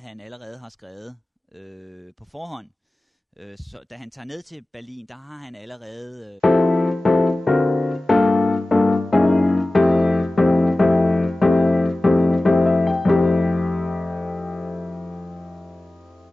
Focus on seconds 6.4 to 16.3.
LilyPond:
\new Staff \with { instrumentName = "Grand piano" } { \time 4/4 \key f \major \tempo 4 = 145 << { r1 | r1 | r1 | r2. e''8 g''8 |
r1 | r1 | } \\ { <f c' e' g' a'>4 r8 <f c' e' g' a'>8 r8 <d c' eis' fis' ais'>4 r8 | <g, bes d' f' a'>4 r8 <g, bes d' f' a'>8 r8 <ges, bes des' ees' fes' aes'>4 r8 | <f, a c' e' g'>4 r8 <f, a c' e' g'>8 r8 <f, a c' e' g'>4 r8 | <f, a c' e' g'>4 r8 <f, a c' e' g'>8 r8 <f, a c' e' g'>4 r8 |
<f, a c' e' g'>1~ | <f, a c' e' g'>1 | } >> }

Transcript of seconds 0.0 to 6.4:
han allerede har skrevet øh, på forhånd. Øh, Øh, så da han tager ned til Berlin, der har han allerede